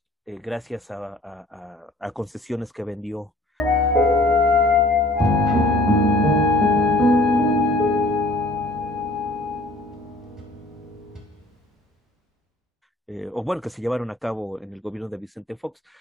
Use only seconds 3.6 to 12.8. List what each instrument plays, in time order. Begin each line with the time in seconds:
Already playing: grand piano C#2 D#4
3.65 flute F#5
3.94 grand piano G#4 B4, flute F5
5.16 grand piano G#1, flute G#5
5.53 grand piano D#2
5.88 grand piano G#2
6.23 grand piano D#3
6.61 grand piano G#3
7.00 grand piano B3
7.38 grand piano D#4
7.79 grand piano G#4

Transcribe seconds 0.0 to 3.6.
eh, gracias a, a concesiones que vendió